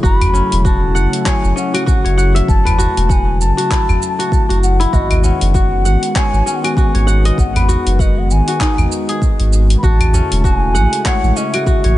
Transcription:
Already playing: C#3 F#3 A3 E4 G#4
0.03 F#1 F#4 B5, kick, shaker
0.21 open hi-hat, udu, claves, shaker
0.33 C#4, udu, shaker
0.52 E1, open hi-hat, shaker
0.65 F#4 A5, kick, shaker
0.95 F#1 F#5, shaker
1.13 open hi-hat, shaker
1.25 C#5 G#5, kick, clap, shaker
1.44 F#1, shaker
1.56 C#4 F#5, shaker
1.74 F#4, open hi-hat, claves, shaker
1.86 F#4, kick, shaker
2.04 F#1 C#5, open hi-hat
2.17 F#5, shaker
2.35 E5, open hi-hat, shaker
2.48 F#1 A5, kick, shaker
2.65 B4, open hi-hat, udu, claves, shaker
2.78 F#4, udu, shaker
2.97 E1, open hi-hat, shaker
3.09 F#5 G#5, kick, shaker
3.41 F#1 A5, shaker
3.57 F#4, open hi-hat, shaker
3.70 E4, kick, clap, shaker
3.88 F#1, udu, claves, shaker
4.02 shaker
4.19 F#4, open hi-hat, shaker
4.32 kick, shaker
4.49 F#1 F#4, open hi-hat
4.63 F#5, shaker
4.80 E4, open hi-hat, shaker
4.93 G#1 D#3 G#3 B3 F#4 D#5, kick, shaker
5.11 open hi-hat, udu, claves, shaker
5.24 C#4 F#5, udu, shaker
5.41 F#1, open hi-hat, shaker
5.54 F#4, kick, shaker
5.85 G#1 F#5, shaker
6.03 open hi-hat, shaker
6.15 C#5 G#5, kick, clap, shaker
6.33 G#1, shaker
6.46 C#4 G#5, shaker
6.55 F#5
6.64 F#4 G#5, open hi-hat, claves, shaker
6.77 F#4, kick, shaker
6.94 G#1 C#5, open hi-hat
7.07 F#5, shaker
7.25 D#5, open hi-hat, shaker
7.38 G#1 F#5, kick, shaker
7.56 B4, open hi-hat, udu, claves, shaker
7.68 F#4, udu, shaker
7.86 F#1, open hi-hat, shaker
7.99 D#5 F#5, kick, shaker
8.19 F#5
8.30 G#1 G#5, shaker
8.48 F#4, open hi-hat, shaker
8.60 D#4, kick, clap, shaker
8.78 G#1, udu, claves, shaker
8.92 shaker
9.09 G#4, open hi-hat, shaker
9.22 kick, shaker
9.40 G#1, open hi-hat
9.53 shaker
9.70 open hi-hat, shaker
9.78 B5
9.83 A1 C#3 G#3 A3 E4 F#4 A5, kick, shaker
10.00 open hi-hat, udu, claves, shaker
10.13 C#4, udu, shaker
10.32 E1, open hi-hat, shaker
10.44 F#4 A5, kick, shaker
10.55 G#5
10.75 A1 F#5, shaker
10.93 open hi-hat, shaker
11.05 C#5 F#5, kick, clap, shaker
11.23 A1, shaker
11.36 C#4 E5, shaker
11.54 F#4, open hi-hat, claves, shaker
11.67 F#4, kick, shaker
11.84 A1 C#5, open hi-hat

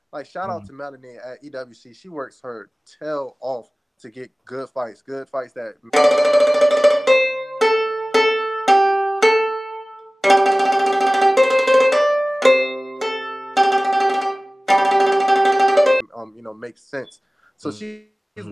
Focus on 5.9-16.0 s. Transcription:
5.93 D3 D5
6.04 D5
6.11 D5
6.18 D5
6.25 D5
6.33 D5
6.40 D5
6.47 D5
6.54 D5
6.61 D5
6.71 D5
6.77 D5
6.84 D5
6.90 D5
7.07 C5
7.61 A4
8.14 A4
8.68 G4
9.22 A4
10.24 G3
10.30 G4
10.37 G4
10.46 G4
10.52 G4
10.59 G4
10.65 G4
10.72 G4
10.79 G4
10.86 G4
10.93 G4
11.01 G4
11.07 G4
11.14 G4
11.21 G4
11.37 C5
11.43 C5
11.50 C5
11.59 C5
11.67 C5
11.74 C5
11.80 C5
11.92 D5
12.42 C3 C5
13.01 A4
13.57 G4
13.63 G4
13.72 G4
13.78 G4
13.84 G4
13.93 G4
14.00 G4
14.09 G4
14.14 G4
14.21 G4
14.68 G3 G4
14.78 G4
14.85 G4
14.91 G4
15.00 G4
15.06 G4
15.12 G4
15.20 G4
15.28 G4
15.36 G4
15.45 G4
15.52 G4
15.60 G4
15.68 G4
15.77 D5
15.86 C5

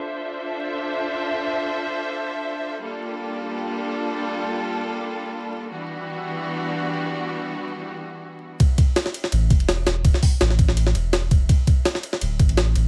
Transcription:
Already playing: D4 F4 A4 C5 E5
2.82 G3 A#3 D4 F4 A4
5.71 E3 G3 B3 D4 F#4
8.60 kick, ride
8.78 kick, ride
8.96 snare, ride
9.06 snare
9.14 ride
9.24 snare
9.32 A1, ride
9.50 E1, kick, ride
9.60 ride
9.69 snare, ride
9.86 E1, snare, ride
10.04 E1, kick, ride
10.14 snare
10.23 kick, open hi-hat
10.41 A1, snare, ride
10.51 snare
10.59 kick, ride
10.69 snare
10.77 ride
10.87 snare
10.95 E1, ride
11.13 snare, ride
11.31 kick, ride
11.49 kick, ride
11.67 kick, ride
11.85 snare, ride
11.95 snare
12.03 ride
12.13 snare
12.21 D1, ride
12.39 A1, kick, ride
12.49 ride
12.57 snare, ride
12.75 A1, ride

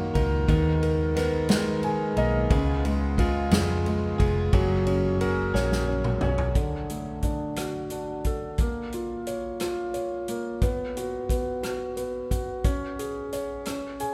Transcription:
Already playing: F#2 D#3 F#3 A#3 D#4 F4 F#4 A#4
0.14 C#2 D#4 F4 A#4, kick, ride
0.48 D#2 D#3 G#3 B3 D#4 A#4, kick, ride
0.83 A#4, ride
1.15 G#3 B3 D#4 A#4, snare, ride
1.49 F#2 D#3 G#3 B3 D#4 A#4, snare, ride
1.83 G#4 G#5, ride
2.17 B1 A#3 B3 D#4 A#4 D#5, ride
2.50 C#2 C#3 G#3 B3 F4 G#4, kick, ride
2.85 G#3, ride
3.17 G#3 B3 F4 G#4, kick, ride
3.51 F2 C#3 G#3 B3 F4 G#4, snare, ride
3.86 G#3, ride
4.18 F1 B3 F4 G#4, kick, ride
4.53 F#1 F#3 A#3 C#4 F#4 G#4, kick, ride
4.87 C#4, ride
5.20 A#3 C#4 F#4 G#4 A#4, ride
5.54 A#1 F#3 A#3 C#4 F#4 G#4 C#5, snare
5.72 snare
5.89 C#4
6.04 mid tom
6.21 B1 C#4 F#4 G#4 C#5, mid tom
6.38 floor tom
6.55 D3, kick, closed hi-hat
6.89 A3, closed hi-hat
7.22 D4, kick, closed hi-hat
7.56 F#4, cross-stick, closed hi-hat
7.90 D4, closed hi-hat
8.24 A4, kick, closed hi-hat
8.58 A#3, kick, closed hi-hat
8.92 F4, closed hi-hat
9.27 C#5, closed hi-hat
9.60 F4, cross-stick, closed hi-hat
9.94 C#5, closed hi-hat
10.28 A#3, closed hi-hat
10.61 B3, kick, closed hi-hat
10.97 F#4, closed hi-hat
11.29 B3, kick, closed hi-hat
11.63 F#4, cross-stick, closed hi-hat
11.97 B3, closed hi-hat
12.31 F#4, kick, closed hi-hat
12.64 C#4, kick, closed hi-hat
12.99 G#4, closed hi-hat
13.32 C#5, cross-stick, closed hi-hat
13.65 C#4, cross-stick, closed hi-hat
14.00 G#4 G#5, closed hi-hat

